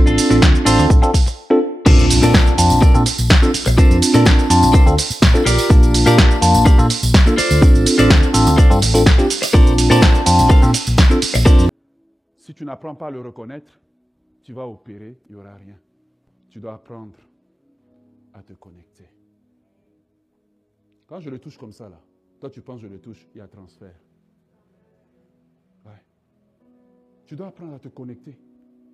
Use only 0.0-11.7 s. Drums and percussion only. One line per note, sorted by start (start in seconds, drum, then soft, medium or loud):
0.06 tambourine soft
0.06 shaker soft
0.18 open hi-hat loud
0.18 shaker medium
0.31 tambourine medium
0.31 shaker soft
0.42 kick loud
0.42 snare loud
0.42 tambourine medium
0.42 shaker soft
0.54 tambourine soft
0.54 shaker soft
0.66 open hi-hat loud
0.66 shaker medium
0.78 tambourine medium
0.78 shaker soft
0.90 kick loud
0.90 tambourine medium
0.90 shaker soft
1.03 tambourine soft
1.03 shaker soft
1.14 kick medium
1.14 open hi-hat loud
1.14 shaker medium
1.26 tambourine medium
1.26 shaker soft
1.86 kick loud
1.86 crash loud
1.86 tambourine medium
1.86 shaker soft
1.99 tambourine soft
1.99 shaker soft
2.10 open hi-hat loud
2.10 shaker medium
2.23 tambourine medium
2.23 shaker soft
2.34 kick loud
2.34 snare loud
2.34 tambourine medium
2.34 shaker soft
2.46 tambourine soft
2.46 shaker soft
2.58 open hi-hat loud
2.58 shaker medium
2.70 tambourine medium
2.70 shaker soft
2.82 kick loud
2.82 tambourine medium
2.82 shaker soft
2.94 tambourine soft
2.94 shaker soft
3.06 open hi-hat loud
3.06 shaker medium
3.18 tambourine medium
3.18 shaker soft
3.30 kick loud
3.30 snare loud
3.30 tambourine medium
3.30 shaker soft
3.42 tambourine soft
3.42 shaker soft
3.54 open hi-hat loud
3.54 shaker medium
3.66 tambourine medium
3.66 shaker soft
3.78 kick loud
3.78 tambourine medium
3.78 shaker soft
3.91 tambourine soft
3.91 shaker soft
4.02 open hi-hat loud
4.02 shaker medium
4.14 tambourine medium
4.14 shaker soft
4.25 kick loud
4.25 snare loud
4.25 tambourine medium
4.25 shaker soft
4.39 tambourine soft
4.39 shaker soft
4.50 open hi-hat loud
4.50 shaker medium
4.63 tambourine medium
4.63 shaker soft
4.73 kick loud
4.73 tambourine medium
4.73 shaker soft
4.87 tambourine soft
4.87 shaker soft
4.98 open hi-hat loud
4.98 shaker medium
5.11 tambourine medium
5.11 shaker soft
5.22 kick loud
5.22 snare loud
5.22 tambourine medium
5.22 shaker soft
5.35 tambourine soft
5.35 shaker soft
5.46 open hi-hat loud
5.46 shaker medium
5.58 open hi-hat medium
5.58 tambourine medium
5.58 shaker soft
5.70 kick loud
5.70 tambourine medium
5.70 shaker soft
5.83 tambourine soft
5.83 shaker soft
5.94 open hi-hat loud
5.94 shaker medium
6.07 tambourine medium
6.07 shaker soft
6.18 kick loud
6.18 snare loud
6.18 tambourine medium
6.18 shaker soft
6.31 tambourine soft
6.31 shaker soft
6.42 open hi-hat loud
6.42 shaker medium
6.54 tambourine medium
6.54 shaker soft
6.66 kick loud
6.66 tambourine medium
6.66 shaker soft
6.79 tambourine soft
6.79 shaker soft
6.90 open hi-hat loud
6.90 shaker medium
7.03 tambourine medium
7.03 shaker soft
7.14 kick loud
7.14 snare loud
7.14 shaker soft
7.26 tambourine soft
7.26 shaker soft
7.38 open hi-hat loud
7.38 shaker medium
7.51 tambourine medium
7.51 shaker soft
7.62 kick loud
7.62 tambourine medium
7.62 shaker soft
7.75 tambourine soft
7.75 shaker soft
7.86 open hi-hat loud
7.86 shaker medium
7.99 tambourine medium
7.99 shaker soft
8.10 kick loud
8.10 snare loud
8.10 tambourine medium
8.10 shaker soft
8.23 tambourine soft
8.23 shaker soft
8.34 open hi-hat loud
8.34 shaker medium
8.47 tambourine medium
8.47 shaker soft
8.58 kick loud
8.58 tambourine medium
8.58 shaker soft
8.71 tambourine soft
8.71 shaker soft
8.82 open hi-hat loud
8.82 shaker medium
8.95 tambourine medium
8.95 shaker soft
9.06 kick loud
9.06 snare loud
9.06 shaker soft
9.19 tambourine soft
9.19 shaker soft
9.30 open hi-hat loud
9.30 shaker medium
9.43 open hi-hat medium
9.43 tambourine medium
9.43 shaker soft
9.54 kick loud
9.54 tambourine medium
9.54 shaker soft
9.67 tambourine soft
9.67 shaker soft
9.78 open hi-hat loud
9.78 ride medium
9.78 shaker medium
9.91 tambourine medium
9.91 shaker soft
10.02 kick loud
10.02 snare loud
10.02 tambourine medium
10.02 shaker soft
10.15 tambourine soft
10.15 shaker soft
10.26 open hi-hat loud
10.26 ride medium
10.26 shaker medium
10.39 tambourine medium
10.39 shaker soft
10.49 kick loud
10.49 tambourine medium
10.49 shaker soft
10.62 tambourine soft
10.62 shaker soft
10.74 open hi-hat loud
10.74 ride medium
10.74 shaker medium
10.87 tambourine medium
10.87 shaker soft
10.98 kick loud
10.98 snare loud
10.98 tambourine medium
10.98 shaker soft
11.11 tambourine soft
11.11 shaker soft
11.22 open hi-hat loud
11.22 ride medium
11.22 shaker medium
11.35 tambourine medium
11.35 shaker soft
11.46 kick loud
11.46 tambourine medium
11.46 shaker soft
11.58 tambourine soft
11.58 shaker soft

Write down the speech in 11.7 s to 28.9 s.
Si tu n'apprends pas à le reconnaître, tu vas opérer, il n'y aura rien. Tu dois apprendre à te connecter. Quand je le touche comme ça, là, toi tu penses que je le touche, il y a transfert. Tu dois apprendre à te connecter.